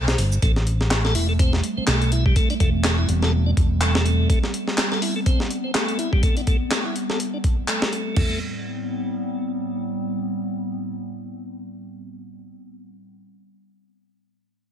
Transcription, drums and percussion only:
0.08 snare loud
0.08 shaker soft
0.18 closed hi-hat medium
0.18 open hi-hat medium
0.32 shaker medium
0.42 kick loud
0.42 closed hi-hat medium
0.56 snare soft
0.67 closed hi-hat medium
0.81 snare soft
0.91 snare loud
0.91 clap loud
0.91 closed hi-hat medium
1.05 snare soft
1.15 open hi-hat medium
1.39 kick loud
1.39 closed hi-hat medium
1.53 snare soft
1.64 closed hi-hat medium
1.87 snare loud
1.87 clap loud
1.87 closed hi-hat medium
2.02 closed hi-hat soft
2.12 closed hi-hat medium
2.26 kick medium
2.36 kick loud
2.36 closed hi-hat medium
2.50 closed hi-hat soft
2.60 kick medium
2.60 closed hi-hat medium
2.84 snare loud
2.84 clap loud
2.84 closed hi-hat medium
3.09 closed hi-hat medium
3.23 snare medium
3.57 kick medium
3.57 closed hi-hat medium
3.81 clap loud
3.81 closed hi-hat medium
3.95 snare loud
4.06 closed hi-hat medium
4.30 kick loud
4.30 closed hi-hat medium
4.44 snare soft
4.54 closed hi-hat medium
4.68 snare soft
4.78 snare loud
4.78 clap loud
4.78 closed hi-hat medium
4.92 snare soft
5.02 open hi-hat medium
5.26 kick loud
5.26 closed hi-hat medium
5.40 snare soft
5.51 closed hi-hat medium
5.75 snare loud
5.75 clap loud
5.75 closed hi-hat medium
5.88 closed hi-hat soft
5.99 closed hi-hat medium
6.13 kick medium
6.23 kick loud
6.23 closed hi-hat medium
6.37 closed hi-hat soft
6.47 kick medium
6.47 closed hi-hat medium
6.71 snare loud
6.71 clap loud
6.71 closed hi-hat medium
6.96 closed hi-hat medium
7.10 snare medium
7.20 closed hi-hat medium
7.44 kick medium
7.44 closed hi-hat medium
7.68 clap loud
7.68 closed hi-hat medium
7.82 snare loud
7.93 closed hi-hat medium
8.16 kick medium
8.16 floor tom loud
8.16 crash medium

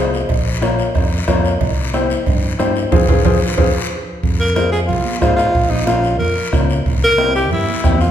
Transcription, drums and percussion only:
0.14 short guiro medium
0.29 bombo low medium
0.29 cowbell medium
0.29 high conga soft
0.29 long guiro medium
0.62 bombo rim medium
0.62 cowbell medium
0.62 high conga medium
0.62 short guiro medium
0.79 short guiro medium
0.95 bombo low medium
0.95 bombo rim medium
0.95 cowbell medium
0.95 high conga soft
0.95 low conga medium
0.95 long guiro medium
1.28 bombo low medium
1.28 bombo rim medium
1.28 cowbell medium
1.28 high conga medium
1.28 low conga medium
1.28 short guiro medium
1.45 short guiro medium
1.61 bombo low medium
1.61 cowbell medium
1.61 high conga soft
1.61 low conga medium
1.61 long guiro medium
1.94 bombo rim medium
1.94 cowbell medium
1.94 high conga medium
1.94 short guiro medium
2.10 short guiro medium
2.26 bombo low medium
2.26 cowbell medium
2.26 high conga soft
2.26 low conga medium
2.26 long guiro medium
2.59 bombo rim medium
2.59 cowbell medium
2.59 high conga medium
2.59 low timbale medium
2.59 short guiro medium
2.76 short guiro medium
2.92 bombo low loud
2.92 low conga loud
2.92 high timbale medium
2.92 long guiro loud
3.08 bombo low loud
3.08 low conga loud
3.08 high timbale loud
3.08 long guiro medium
3.25 bombo low medium
3.25 low conga loud
3.25 high timbale medium
3.25 long guiro loud
3.58 bombo low loud
3.58 low conga medium
3.58 high timbale medium
3.58 long guiro loud
4.23 bombo low medium
4.23 high conga soft
4.23 low conga medium
4.23 long guiro medium
4.56 bombo rim medium
4.56 high conga medium
4.56 short guiro medium
4.73 short guiro medium
4.89 high conga soft
4.89 low conga medium
4.89 long guiro medium
5.05 high conga medium
5.21 bombo low medium
5.21 bombo rim medium
5.21 high conga medium
5.21 low conga medium
5.21 short guiro medium
5.38 bombo rim medium
5.38 short guiro medium
5.54 bombo low medium
5.54 high conga soft
5.54 long guiro medium
5.71 high conga medium
5.87 bombo rim medium
5.87 high conga loud
5.87 short guiro medium
6.04 short guiro medium
6.20 high conga soft
6.20 low conga medium
6.20 long guiro medium
6.53 bombo low medium
6.53 bombo rim medium
6.53 high conga medium
6.53 low conga medium
6.53 short guiro medium
6.70 short guiro medium
6.86 bombo low medium
6.86 high conga soft
6.86 long guiro medium
7.18 bombo rim medium
7.18 high conga medium
7.18 short guiro medium
7.35 short guiro medium
7.51 high conga soft
7.51 low conga medium
7.51 long guiro medium
7.68 high conga medium
7.84 bombo low medium
7.84 bombo rim medium
7.84 high conga medium
7.84 low conga medium
7.84 short guiro medium
8.01 short guiro medium

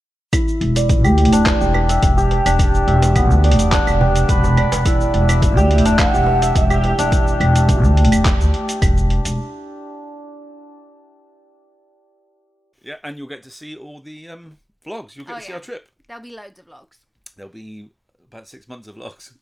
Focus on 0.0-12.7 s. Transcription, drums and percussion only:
0.33 kick medium
0.33 closed hi-hat medium
0.33 cabasa medium
0.33 claves medium
0.48 cabasa soft
0.61 closed hi-hat soft
0.76 closed hi-hat soft
0.76 cabasa medium
0.89 kick loud
0.89 closed hi-hat medium
0.89 cabasa soft
1.04 cabasa soft
1.04 claves medium
1.18 closed hi-hat soft
1.25 closed hi-hat soft
1.33 closed hi-hat soft
1.33 cabasa medium
1.46 kick loud
1.46 clap medium
1.46 closed hi-hat soft
1.46 darbuka ka medium
1.46 cabasa soft
1.61 cabasa soft
1.74 darbuka ka medium
1.74 claves medium
1.89 closed hi-hat soft
1.89 cabasa medium
2.03 kick loud
2.03 closed hi-hat medium
2.03 cabasa medium
2.18 cabasa soft
2.31 closed hi-hat soft
2.31 darbuka ka soft
2.46 closed hi-hat soft
2.46 cabasa medium
2.46 claves medium
2.59 kick medium
2.59 closed hi-hat medium
2.59 cabasa medium
2.75 cabasa soft
2.88 closed hi-hat soft
3.02 closed hi-hat soft
3.02 darbuka ka soft
3.02 cabasa medium
3.16 kick loud
3.16 closed hi-hat medium
3.16 cabasa medium
3.16 claves medium
3.31 cabasa soft
3.44 closed hi-hat soft
3.52 closed hi-hat medium
3.59 closed hi-hat soft
3.59 cabasa medium
3.72 kick loud
3.72 clap medium
3.72 closed hi-hat soft
3.72 cabasa medium
3.87 darbuka ka soft
3.87 cabasa soft
3.87 claves medium
4.01 darbuka ka medium
4.01 darbuka dum medium
4.16 closed hi-hat soft
4.16 cabasa medium
4.29 kick loud
4.29 closed hi-hat medium
4.29 cabasa medium
4.44 darbuka ka medium
4.44 darbuka dum medium
4.44 cabasa soft
4.57 closed hi-hat soft
4.57 claves medium
4.72 closed hi-hat soft
4.72 darbuka tek medium
4.72 cabasa medium
4.86 kick loud
4.86 closed hi-hat medium
4.86 cabasa medium
5.01 cabasa soft
5.14 closed hi-hat soft
5.29 closed hi-hat soft
5.29 cabasa medium
5.29 claves medium
5.42 kick loud
5.42 closed hi-hat soft
5.42 cabasa medium
5.58 cabasa soft
5.71 closed hi-hat soft
5.78 closed hi-hat soft
5.86 closed hi-hat soft
5.86 cabasa medium
5.99 kick loud
5.99 clap medium
5.99 closed hi-hat soft
5.99 darbuka ka medium
5.99 cabasa medium
5.99 claves medium
6.14 cabasa soft
6.26 darbuka ka medium
6.42 closed hi-hat soft
6.42 cabasa medium
6.55 kick loud
6.55 closed hi-hat medium
6.55 cabasa medium
6.70 cabasa soft
6.70 claves medium
6.84 closed hi-hat soft
6.84 darbuka ka soft
6.99 closed hi-hat soft
6.99 cabasa medium
7.12 kick loud
7.12 closed hi-hat medium
7.12 cabasa medium
7.27 cabasa soft
7.41 closed hi-hat soft
7.41 claves medium
7.56 closed hi-hat soft
7.56 cabasa medium
7.69 kick loud
7.69 closed hi-hat soft
7.69 cabasa medium
7.84 cabasa soft
7.97 closed hi-hat soft
8.05 closed hi-hat soft
8.12 closed hi-hat soft
8.12 cabasa medium
8.12 claves medium
8.25 kick loud
8.25 clap medium
8.25 closed hi-hat soft
8.25 cabasa medium
8.41 cabasa soft
8.54 closed hi-hat soft
8.69 closed hi-hat soft
8.69 cabasa medium
8.82 kick loud
8.82 closed hi-hat medium
8.82 cabasa medium
8.82 claves medium
8.97 cabasa soft
9.10 closed hi-hat soft
9.25 closed hi-hat soft
9.25 cabasa medium

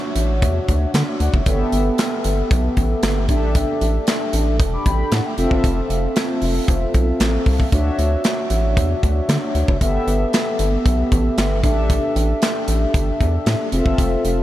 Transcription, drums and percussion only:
0.16 closed hi-hat medium
0.42 kick loud
0.42 closed hi-hat medium
0.69 kick medium
0.69 closed hi-hat medium
0.94 snare loud
0.94 clap medium
0.94 closed hi-hat medium
1.20 closed hi-hat medium
1.34 kick medium
1.46 kick loud
1.46 closed hi-hat medium
1.72 closed hi-hat medium
1.98 snare loud
1.98 clap medium
1.98 closed hi-hat medium
2.24 closed hi-hat medium
2.51 kick loud
2.51 closed hi-hat medium
2.77 kick medium
2.77 closed hi-hat medium
3.03 snare loud
3.03 clap medium
3.03 closed hi-hat medium
3.29 kick medium
3.29 closed hi-hat medium
3.55 kick loud
3.55 closed hi-hat medium
3.81 closed hi-hat medium
4.07 snare loud
4.07 clap medium
4.07 closed hi-hat medium
4.33 closed hi-hat medium
4.60 kick loud
4.60 closed hi-hat medium
4.86 kick medium
4.86 closed hi-hat medium
5.12 snare loud
5.12 clap medium
5.12 closed hi-hat medium
5.38 closed hi-hat medium
5.51 kick medium
5.64 kick loud
5.64 closed hi-hat medium
5.90 closed hi-hat medium
6.16 snare loud
6.16 clap medium
6.16 closed hi-hat medium
6.42 open hi-hat medium
6.68 kick loud
6.68 closed hi-hat medium
6.94 kick medium
6.94 closed hi-hat medium
7.20 snare loud
7.20 clap medium
7.20 closed hi-hat medium
7.46 kick medium
7.46 open hi-hat medium
7.60 kick medium
7.72 kick loud
7.72 closed hi-hat medium
7.99 closed hi-hat medium
8.24 snare loud
8.24 clap medium
8.24 closed hi-hat medium
8.50 closed hi-hat medium
8.77 kick loud
8.77 closed hi-hat medium
9.03 kick medium
9.03 closed hi-hat medium
9.29 snare loud
9.29 clap medium
9.29 closed hi-hat medium
9.55 closed hi-hat medium
9.68 kick loud
9.81 kick loud
9.81 closed hi-hat medium
10.08 closed hi-hat medium
10.33 snare loud
10.33 clap medium
10.33 closed hi-hat medium
10.59 closed hi-hat medium
10.86 kick loud
10.86 closed hi-hat medium
11.12 kick medium
11.12 closed hi-hat medium
11.38 snare loud
11.38 clap medium
11.38 closed hi-hat medium
11.63 kick medium
11.63 closed hi-hat medium
11.90 kick loud
11.90 closed hi-hat medium
12.16 closed hi-hat medium
12.42 snare loud
12.42 clap medium
12.42 closed hi-hat medium
12.68 closed hi-hat medium
12.94 kick loud
12.94 closed hi-hat medium
13.21 kick medium
13.21 closed hi-hat medium
13.46 snare loud
13.46 clap medium
13.46 closed hi-hat medium
13.72 closed hi-hat medium
13.86 kick medium
13.98 kick loud
13.98 closed hi-hat medium
14.25 closed hi-hat medium

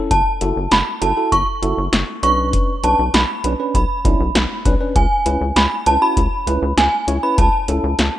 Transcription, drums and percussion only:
0.11 kick loud
0.11 closed hi-hat medium
0.41 closed hi-hat medium
0.71 snare loud
0.71 closed hi-hat medium
1.02 closed hi-hat medium
1.32 kick medium
1.32 closed hi-hat medium
1.63 closed hi-hat medium
1.93 snare loud
1.93 closed hi-hat medium
2.23 closed hi-hat medium
2.53 kick loud
2.53 closed hi-hat medium
2.84 closed hi-hat medium
3.14 snare loud
3.14 closed hi-hat medium
3.44 closed hi-hat medium
3.75 kick medium
3.75 closed hi-hat medium
4.05 kick loud
4.05 closed hi-hat medium
4.35 snare loud
4.35 closed hi-hat medium
4.65 kick loud
4.65 closed hi-hat medium
4.96 kick loud
4.96 closed hi-hat medium
5.26 closed hi-hat medium
5.56 snare loud
5.56 closed hi-hat medium
5.86 closed hi-hat medium
6.17 kick medium
6.17 closed hi-hat medium
6.47 closed hi-hat medium
6.78 snare loud
6.78 closed hi-hat medium
7.08 closed hi-hat medium
7.38 kick loud
7.38 closed hi-hat medium
7.68 closed hi-hat medium
7.99 snare loud
7.99 closed hi-hat medium

